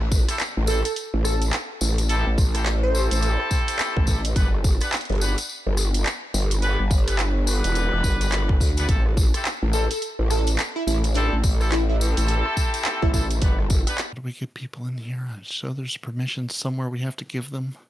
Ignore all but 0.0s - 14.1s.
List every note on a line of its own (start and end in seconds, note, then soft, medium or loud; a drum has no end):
0.00 0.26 A1 loud
0.00 cross-stick soft
0.12 kick loud
0.12 tambourine medium
0.29 0.37 C4 medium
0.29 0.37 E4 medium
0.29 0.37 G4 medium
0.29 0.37 A4 medium
0.29 cross-stick medium
0.29 closed hi-hat medium
0.29 tambourine medium
0.39 clap loud
0.39 closed hi-hat medium
0.39 tambourine soft
0.57 0.83 A1 loud
0.67 0.81 C4 medium
0.67 0.80 E4 medium
0.67 0.81 G4 medium
0.67 0.79 A4 medium
0.67 0.80 A4 medium
0.67 tambourine medium
0.85 0.92 A4 medium
0.85 closed hi-hat medium
0.85 tambourine soft
0.96 closed hi-hat medium
0.96 tambourine soft
1.14 1.51 A1 loud
1.24 1.43 A4 loud
1.24 cross-stick medium
1.24 tambourine loud
1.42 closed hi-hat medium
1.42 tambourine soft
1.53 clap loud
1.53 closed hi-hat medium
1.53 tambourine soft
1.81 2.24 A1 loud
1.81 tambourine loud
1.98 closed hi-hat medium
1.98 tambourine medium
2.09 2.28 C4 medium
2.09 2.28 E4 medium
2.09 2.28 G4 medium
2.09 2.28 A4 loud
2.09 closed hi-hat medium
2.09 tambourine soft
2.27 3.09 A1 medium
2.38 kick loud
2.38 tambourine medium
2.55 2.63 C4 medium
2.55 2.63 E4 medium
2.55 2.63 G4 medium
2.55 2.63 A4 medium
2.55 cross-stick medium
2.55 closed hi-hat medium
2.55 tambourine soft
2.66 clap loud
2.66 closed hi-hat medium
2.66 tambourine soft
2.83 2.92 C5 loud
2.94 4.05 C4 loud
2.94 4.05 E4 medium
2.94 4.05 G4 medium
2.94 4.05 A4 loud
2.94 3.06 C5 medium
2.94 tambourine medium
3.11 3.37 A1 loud
3.11 3.19 C5 medium
3.11 closed hi-hat medium
3.11 tambourine medium
3.22 closed hi-hat medium
3.22 tambourine soft
3.40 cross-stick medium
3.51 kick medium
3.51 tambourine medium
3.68 closed hi-hat medium
3.68 tambourine soft
3.79 clap loud
3.79 closed hi-hat medium
3.79 tambourine soft
3.97 4.34 A1 medium
3.97 kick loud
4.07 4.20 C4 medium
4.07 4.20 E4 medium
4.07 4.20 G4 medium
4.07 4.20 A4 medium
4.07 kick medium
4.07 tambourine medium
4.25 closed hi-hat medium
4.25 tambourine medium
4.36 4.79 G1 loud
4.36 4.48 B3 medium
4.36 4.48 D4 medium
4.36 4.48 G4 medium
4.36 4.48 B4 medium
4.36 kick loud
4.36 closed hi-hat medium
4.36 tambourine soft
4.64 kick loud
4.64 tambourine loud
4.81 4.89 B3 medium
4.81 4.89 D4 medium
4.81 4.90 G4 medium
4.81 4.89 B4 medium
4.81 cross-stick medium
4.81 closed hi-hat medium
4.81 tambourine soft
4.92 clap loud
4.92 closed hi-hat medium
4.92 tambourine soft
4.97 closed hi-hat soft
5.01 closed hi-hat soft
5.05 closed hi-hat soft
5.09 5.35 G1 loud
5.09 closed hi-hat soft
5.12 closed hi-hat soft
5.15 closed hi-hat soft
5.18 5.33 B3 medium
5.18 5.33 D4 medium
5.18 5.33 G4 medium
5.18 5.33 B4 medium
5.18 closed hi-hat soft
5.18 tambourine loud
5.38 closed hi-hat medium
5.38 tambourine medium
5.49 tambourine soft
5.67 6.04 G1 loud
5.77 cross-stick medium
5.77 tambourine medium
5.94 closed hi-hat medium
5.94 tambourine medium
6.06 clap loud
6.06 closed hi-hat medium
6.06 tambourine soft
6.34 6.77 G1 loud
6.34 tambourine loud
6.51 closed hi-hat medium
6.51 tambourine medium
6.62 6.81 B3 medium
6.62 6.81 D4 medium
6.62 6.81 G4 medium
6.62 6.81 B4 loud
6.62 closed hi-hat medium
6.62 tambourine soft
6.79 7.62 G1 medium
6.79 cross-stick soft
6.91 kick loud
6.91 tambourine medium
7.07 7.16 B3 medium
7.07 7.16 D4 medium
7.07 7.16 G4 medium
7.07 7.16 B4 medium
7.07 cross-stick medium
7.07 closed hi-hat medium
7.07 tambourine medium
7.19 clap loud
7.19 closed hi-hat soft
7.19 tambourine soft
7.47 8.58 B3 medium
7.47 8.58 D4 medium
7.47 8.58 G4 medium
7.47 8.58 B4 loud
7.47 tambourine loud
7.64 7.90 E1 loud
7.64 closed hi-hat medium
7.64 tambourine medium
7.75 closed hi-hat soft
7.75 tambourine soft
7.93 8.02 E1 loud
7.93 cross-stick medium
8.04 8.59 G1 loud
8.04 kick medium
8.04 tambourine loud
8.21 closed hi-hat medium
8.21 tambourine medium
8.32 clap loud
8.32 closed hi-hat medium
8.32 tambourine soft
8.49 kick loud
8.60 8.87 D2 loud
8.60 kick medium
8.60 tambourine medium
8.77 8.86 B3 medium
8.77 8.86 D4 medium
8.77 8.86 G4 medium
8.77 8.86 B4 loud
8.77 closed hi-hat medium
8.77 tambourine medium
8.89 9.32 A1 medium
8.89 9.01 C4 medium
8.89 9.01 E4 medium
8.89 9.01 G4 medium
8.89 9.01 A4 medium
8.89 kick loud
8.89 closed hi-hat medium
8.89 tambourine soft
9.06 cross-stick soft
9.17 kick loud
9.17 tambourine loud
9.34 9.42 C4 medium
9.34 9.42 E4 medium
9.34 9.42 G4 medium
9.34 9.42 A4 medium
9.34 cross-stick medium
9.34 closed hi-hat medium
9.34 tambourine soft
9.45 clap loud
9.45 closed hi-hat medium
9.45 tambourine soft
9.63 9.88 A1 loud
9.73 9.86 C4 medium
9.73 9.86 E4 medium
9.73 9.86 G4 medium
9.73 9.85 A4 medium
9.73 9.86 A4 medium
9.73 tambourine loud
9.91 9.98 A4 medium
9.91 closed hi-hat medium
9.91 tambourine medium
10.02 closed hi-hat medium
10.02 tambourine soft
10.19 10.57 A1 loud
10.30 10.48 A4 loud
10.30 cross-stick medium
10.30 tambourine medium
10.47 closed hi-hat medium
10.47 tambourine medium
10.59 clap loud
10.59 closed hi-hat medium
10.59 tambourine soft
10.76 10.83 E4 medium
10.87 11.30 A1 loud
10.87 10.98 E4 medium
10.87 tambourine medium
11.04 closed hi-hat medium
11.04 tambourine soft
11.14 11.34 C4 loud
11.14 11.33 D4 medium
11.14 11.34 E4 medium
11.14 11.34 G4 medium
11.14 11.34 A4 loud
11.14 closed hi-hat medium
11.14 tambourine soft
11.33 12.15 A1 medium
11.44 kick loud
11.44 tambourine loud
11.61 11.69 C4 medium
11.61 11.69 E4 medium
11.61 11.69 G4 medium
11.61 11.69 A4 medium
11.61 cross-stick medium
11.61 tambourine soft
11.72 11.83 E4 medium
11.72 clap loud
11.72 closed hi-hat soft
11.72 tambourine soft
11.89 11.96 E4 medium
12.00 13.11 C4 loud
12.00 13.11 E4 medium
12.00 13.11 G4 medium
12.00 13.11 A4 loud
12.00 tambourine medium
12.17 12.43 A1 loud
12.17 closed hi-hat medium
12.17 tambourine medium
12.28 closed hi-hat medium
12.28 tambourine soft
12.46 cross-stick medium
12.57 kick medium
12.57 tambourine loud
12.74 closed hi-hat medium
12.74 tambourine soft
12.85 clap loud
12.85 closed hi-hat medium
12.85 tambourine soft
13.02 13.40 A1 medium
13.02 13.10 E4 medium
13.02 kick loud
13.13 13.26 C4 medium
13.13 13.26 E4 medium
13.13 13.25 E4 medium
13.13 13.26 G4 medium
13.13 13.26 A4 medium
13.13 kick medium
13.13 tambourine loud
13.31 closed hi-hat medium
13.31 tambourine soft
13.42 13.85 G1 medium
13.42 13.54 B3 medium
13.42 13.54 D4 medium
13.42 13.54 G4 medium
13.42 13.54 B4 medium
13.42 kick loud
13.42 closed hi-hat medium
13.42 tambourine soft
13.59 cross-stick soft
13.70 kick loud
13.70 tambourine medium
13.87 13.95 B3 medium
13.87 13.95 D4 medium
13.87 13.95 G4 medium
13.87 13.95 B4 loud
13.87 cross-stick medium
13.87 closed hi-hat medium
13.87 tambourine soft
13.98 clap loud
13.98 closed hi-hat medium
13.98 tambourine soft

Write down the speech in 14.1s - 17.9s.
do we get people in here? Uh, so, there's permission somewhere we have to give them.